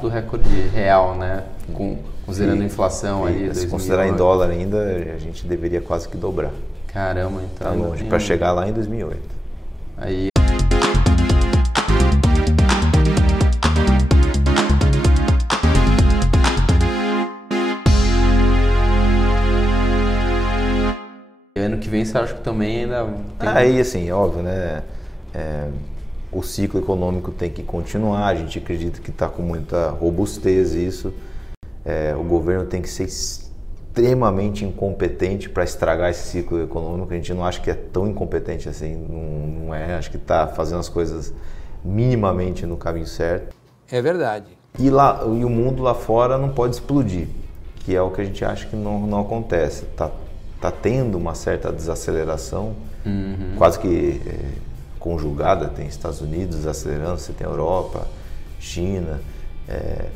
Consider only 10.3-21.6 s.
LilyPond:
<<
  \new Staff \with { instrumentName = "Analog polysynth" } { \time 4/4 \key f \minor \tempo 4 = 128 <aes c' f' aes'>8 r16 <aes c' f' aes'>8 r16 <aes c' f' aes'>16 <aes c' f' aes'>4 r8 <aes c' f' g'>8 r16 | <g bes ees' g'>8 r16 <g bes ees' g'>8 r16 <g bes ees' g'>16 <g bes ees' g'>4 r8 <g bes ees' g'>8 r16 | <aes des' ees' f'>8 r16 <aes des' ees' f'>8 r16 <aes des' ees' f'>16 <aes des' ees' f'>4 r8 <aes des' ees' g'>16 <aes c' f' aes'>8~ | <aes c' f' aes'>8 r16 <aes c' f' aes'>8 r16 <aes c' f' aes'>16 <aes c' f' aes'>4 r8 <aes c' f' aes'>8 r16 |
<aes c' f' aes'>1~ | <aes c' f' aes'>1 | }
  \new Staff \with { instrumentName = "FM bass" } { \clef bass \time 4/4 \key f \minor f,,8 f,,8 r16 f,,16 f,8 f,,8 r8. aes,,16 c,16 des,16 | ees,8 ees,8 r16 ees,16 ees8 ees,8 r8 ees,8 c,8 | des,8 des,8 r16 des,16 des8 des,8 r8. ees,16 f,,16 g,,16 | f,,8 f,,8 r16 f,,16 f,8 r2 |
f,,1~ | f,,1 | }
  \new DrumStaff \with { instrumentName = "Drums" } \drummode { \time 4/4 <hh bd>16 hh16 hh16 hh16 <hc hh sn>16 hh16 <hh bd>16 hh16 <hh bd>16 hh16 <hh bd>16 hh16 <hc hh sn>16 hh16 hh16 hh16 | <hh bd>16 hh16 hh16 <hh bd>16 <hc hh sn>16 hh16 <hh bd>16 hh16 <hh bd>16 hh16 <hh bd>16 hh16 <hc hh sn>16 hh16 hh16 hh16 | <hh bd>16 hh16 hh16 hh16 <hc hh sn>16 hh16 <hh bd>16 hh16 <hh bd>16 hh16 <hh bd>16 hh16 <hc hh sn>16 hh16 hh16 hh16 | <hh bd>16 hh16 hh16 <hh bd>16 <hc hh sn>16 hh16 <hh bd>16 hh16 r4 r4 |
<cymc bd>4 r4 r4 r4 | r4 r4 r4 r4 | }
>>